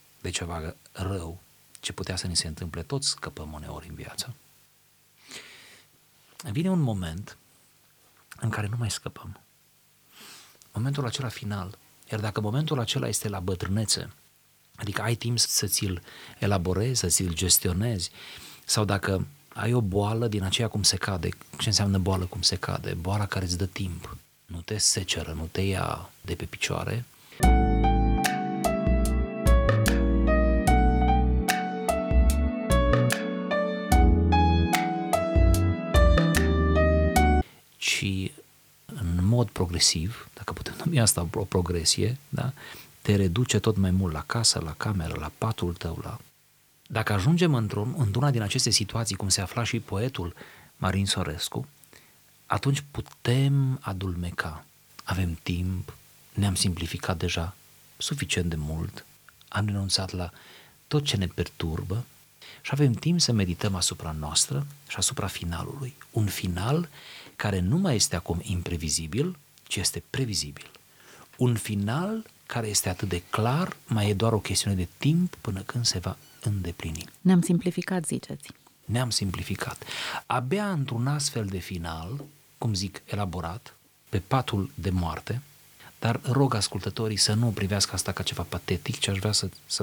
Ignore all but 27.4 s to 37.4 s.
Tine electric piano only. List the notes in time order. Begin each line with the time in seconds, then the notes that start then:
27.41 G3 B3 C#4 E4
27.47 A4
29.86 G3 A#3 C#4 E4 A#4
30.66 F#3 A3 B3 D4
30.71 A4
33.90 F#3 B3 D4 E4
33.96 G#4
36.35 F3 A#3 C4 D#4 G4
37.14 E3 A3 B3 D4
37.20 F#4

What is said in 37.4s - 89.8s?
ci în mod progresiv, dacă putem numi asta o progresie, da? te reduce tot mai mult la casă, la cameră, la patul tău, la dacă ajungem într-un, într-una din aceste situații, cum se afla și poetul Marin Sorescu, atunci putem adulmeca. Avem timp, ne-am simplificat deja suficient de mult, am renunțat la tot ce ne perturbă și avem timp să medităm asupra noastră și asupra finalului. Un final care nu mai este acum imprevizibil, ci este previzibil. Un final care este atât de clar, mai e doar o chestiune de timp până când se va îndeplini. Ne-am simplificat, ziceți. Ne-am simplificat. Abia într-un astfel de final, cum zic, elaborat, pe patul de moarte, dar rog ascultătorii să nu privească asta ca ceva patetic, ci aș vrea să, să